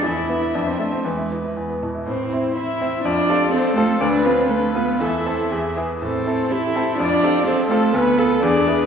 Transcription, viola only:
\new Staff \with { instrumentName = "Viola" } { \time 2/4 \key a \minor \tempo 4 = 122 r8 b8 r8 a8 | r8 e8 r8 e8 | e'2 | f'8 g'8 a'4 |
b'4 b'4 | a'4 gis'8 r8 | a'4 g'4 | f'8 g'8 a'4 |
b'8 a'8 gis'8 b'8 | }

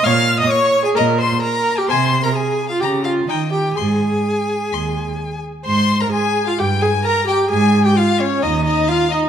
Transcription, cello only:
\new Staff \with { instrumentName = "Cello" } { \clef bass \time 4/4 \key aes \major \tempo 4 = 130 bes,4 r4 bes,4 r4 | c4 r4 des4 ees4 | aes,4 r4 ees,4 r4 | aes,4 r4 g,4 r4 |
aes,4 r4 ees,4 r4 | }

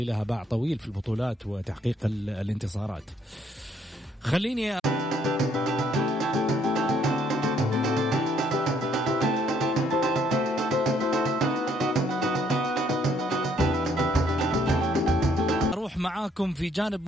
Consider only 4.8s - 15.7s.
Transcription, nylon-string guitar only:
\new Staff \with { instrumentName = "Nylon-string guitar" } { \time 4/4 \key e \minor \tempo 4 = 110 << { <d' g' b'>8. <d' g' b'>8 <d' g' b'>8. <a cis' g'>8 r16 <a cis' g'>8 <a cis' g'>8 <a c' fis'>16~ | <a c' fis'>8. <a c' fis'>8 <a c' fis'>8. <d' g' b'>8 r16 <d' g' b'>8 <d' g' b'>8 <e' g' c''>16~ | <e' g' c''>8. <e' g' c''>8 <e' g' c''>8. <e' fis' c''>8 r16 <e' fis' c''>8 <e' fis' c''>8. | <dis' fis' b'>8 r16 <dis' fis' b'>8. <dis' fis' b'>8 <dis' fis' b'>8. <dis' fis' b'>8. <dis' fis' b'>16 r16 |
<d' g' b'>8. <d' g' b'>8 <d' g' b'>8 <a cis' g'>8. <a cis' g'>8 r16 <a cis' g'>8 <a c' fis'>16 | } \\ { e4 b,4 e4 e4 | d4 a,4 e4 b,4 | a4 e4 a4 a4 | b4 fis4 b4 fis4 |
e4 b,4 e4 e4 | } >> }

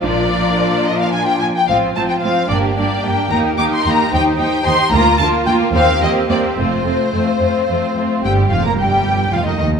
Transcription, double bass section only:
\new Staff \with { instrumentName = "Double bass section" } { \clef bass \time 6/8 \key bes \mixolydian \tempo 4. = 73 bes,,4 r2 | \key bes \major a,,8 r4 g,,8 r4 | ees,8 r4 ees,8 r4 | d,8 r4 ees,8 r4 |
f,,8 r2 r8 | g,,8 f,,16 r16 g,,4 f,,16 r16 ees,8 | }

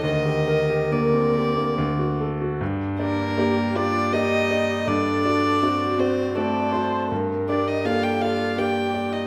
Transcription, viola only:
\new Staff \with { instrumentName = "Viola" } { \time 3/4 \key g \minor \tempo 4 = 80 bes'2~ bes'8 r8 | d'4 g'8 f'8 g'4 | a'4 fis'4 d''8 c''8 | bes'4 a'4 g'4 | }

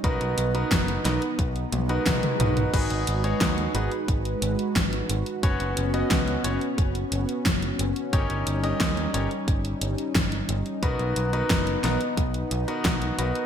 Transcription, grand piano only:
\new Staff \with { instrumentName = "Grand piano" } { \time 4/4 \key b \major \tempo 4 = 89 <b dis' fis' ais' b'>8. <b dis' fis' ais' b'>8. <b dis' fis' ais' b'>16 r4 <b dis' fis' ais' b'>8. <b dis' fis' ais' b'>8 | <b dis' fis' gis' b'>8. <b dis' fis' gis' cis''>8. <b dis' fis' gis' b'>16 r2 r16 | <b cis' fis' b' cis''>8. <b cis' fis' b' dis''>8. <b cis' fis' b' cis''>16 r2 r16 | <cis' dis' g' ais' cis''>8. <cis' dis' g' ais' dis''>8. <cis' dis' g' ais' cis''>16 r2 r16 |
<b dis' fis' ais' b'>8. <b dis' fis' ais' b'>8. <b dis' fis' ais' b'>16 r4 <b dis' fis' ais' b'>8. <b dis' fis' ais' b'>8 | }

